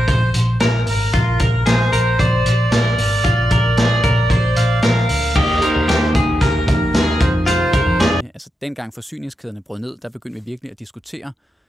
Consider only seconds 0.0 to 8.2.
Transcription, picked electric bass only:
0, 0, Header, 1, 2, 480
1, 0, Start_track
1, 0, Tempo, 528169
1, 1031, Time_signature, 4, 2, 24, 8
1, 7457, End_track
2, 0, Start_track
2, 0, Title_t, "Picked electric bass"
2, 0, Program_c, 0, 34
2, 74, Note_on_c, 0, 34, 81
2, 270, Note_off_c, 0, 34, 0
2, 315, Note_on_c, 0, 34, 90
2, 511, Note_off_c, 0, 34, 0
2, 557, Note_on_c, 0, 34, 86
2, 752, Note_off_c, 0, 34, 0
2, 795, Note_on_c, 0, 32, 80
2, 991, Note_off_c, 0, 32, 0
2, 1036, Note_on_c, 0, 34, 94
2, 1231, Note_off_c, 0, 34, 0
2, 1277, Note_on_c, 0, 34, 84
2, 1472, Note_off_c, 0, 34, 0
2, 1513, Note_on_c, 0, 34, 83
2, 1709, Note_off_c, 0, 34, 0
2, 1757, Note_on_c, 0, 34, 87
2, 1952, Note_off_c, 0, 34, 0
2, 1995, Note_on_c, 0, 34, 85
2, 2191, Note_off_c, 0, 34, 0
2, 2228, Note_on_c, 0, 34, 87
2, 2427, Note_off_c, 0, 34, 0
2, 2471, Note_on_c, 0, 34, 85
2, 2668, Note_off_c, 0, 34, 0
2, 2712, Note_on_c, 0, 32, 81
2, 2909, Note_off_c, 0, 32, 0
2, 2953, Note_on_c, 0, 34, 89
2, 3149, Note_off_c, 0, 34, 0
2, 3191, Note_on_c, 0, 34, 93
2, 3388, Note_off_c, 0, 34, 0
2, 3426, Note_on_c, 0, 34, 85
2, 3626, Note_off_c, 0, 34, 0
2, 3674, Note_on_c, 0, 34, 89
2, 3870, Note_off_c, 0, 34, 0
2, 3908, Note_on_c, 0, 34, 86
2, 4107, Note_off_c, 0, 34, 0
2, 4151, Note_on_c, 0, 34, 84
2, 4348, Note_off_c, 0, 34, 0
2, 4391, Note_on_c, 0, 34, 75
2, 4588, Note_off_c, 0, 34, 0
2, 4629, Note_on_c, 0, 38, 81
2, 4827, Note_off_c, 0, 38, 0
2, 4872, Note_on_c, 0, 39, 95
2, 5069, Note_off_c, 0, 39, 0
2, 5236, Note_on_c, 0, 39, 87
2, 5333, Note_off_c, 0, 39, 0
2, 5349, Note_on_c, 0, 39, 96
2, 5547, Note_off_c, 0, 39, 0
2, 5592, Note_on_c, 0, 39, 92
2, 5789, Note_off_c, 0, 39, 0
2, 5829, Note_on_c, 0, 39, 91
2, 6073, Note_off_c, 0, 39, 0
2, 6073, Note_on_c, 0, 41, 81
2, 6269, Note_off_c, 0, 41, 0
2, 6307, Note_on_c, 0, 39, 91
2, 6506, Note_off_c, 0, 39, 0
2, 6553, Note_on_c, 0, 41, 103
2, 6946, Note_off_c, 0, 41, 0
2, 7148, Note_on_c, 0, 41, 96
2, 7248, Note_off_c, 0, 41, 0
2, 7269, Note_on_c, 0, 41, 93
2, 7457, Note_off_c, 0, 41, 0
2, 7457, End_track
0, 0, End_of_file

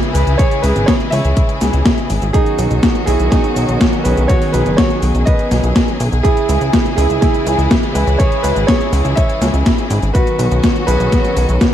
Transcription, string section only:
0, 0, Header, 1, 2, 480
1, 0, Start_track
1, 0, Key_signature, 4, "minor"
1, 0, Tempo, 487805
1, 387, Time_signature, 4, 2, 24, 8
1, 11542, End_track
2, 0, Start_track
2, 0, Title_t, "String section"
2, 0, Program_c, 0, 48
2, 0, Note_on_c, 0, 49, 85
2, 0, Note_on_c, 0, 52, 80
2, 0, Note_on_c, 0, 56, 80
2, 0, Note_on_c, 0, 64, 77
2, 0, Note_on_c, 0, 68, 94
2, 2269, Note_off_c, 0, 49, 0
2, 2269, Note_off_c, 0, 52, 0
2, 2269, Note_off_c, 0, 56, 0
2, 2269, Note_off_c, 0, 64, 0
2, 2269, Note_off_c, 0, 68, 0
2, 2306, Note_on_c, 0, 51, 90
2, 2306, Note_on_c, 0, 59, 78
2, 2306, Note_on_c, 0, 61, 76
2, 2307, Note_on_c, 0, 54, 80
2, 2307, Note_on_c, 0, 66, 95
2, 4207, Note_off_c, 0, 66, 0
2, 4227, Note_on_c, 0, 68, 94
2, 6108, Note_off_c, 0, 51, 0
2, 6108, Note_off_c, 0, 54, 0
2, 6108, Note_off_c, 0, 59, 0
2, 6108, Note_off_c, 0, 61, 0
2, 6148, Note_on_c, 0, 56, 81
2, 6149, Note_on_c, 0, 52, 80
2, 6149, Note_on_c, 0, 64, 78
2, 6150, Note_on_c, 0, 49, 85
2, 9948, Note_off_c, 0, 68, 0
2, 9949, Note_off_c, 0, 52, 0
2, 9949, Note_off_c, 0, 56, 0
2, 9949, Note_off_c, 0, 64, 0
2, 9950, Note_off_c, 0, 49, 0
2, 9985, Note_on_c, 0, 51, 89
2, 9985, Note_on_c, 0, 59, 80
2, 9986, Note_on_c, 0, 54, 81
2, 9986, Note_on_c, 0, 61, 82
2, 9986, Note_on_c, 0, 66, 100
2, 11542, Note_off_c, 0, 51, 0
2, 11542, Note_off_c, 0, 54, 0
2, 11542, Note_off_c, 0, 59, 0
2, 11542, Note_off_c, 0, 61, 0
2, 11542, Note_off_c, 0, 66, 0
2, 11542, End_track
0, 0, End_of_file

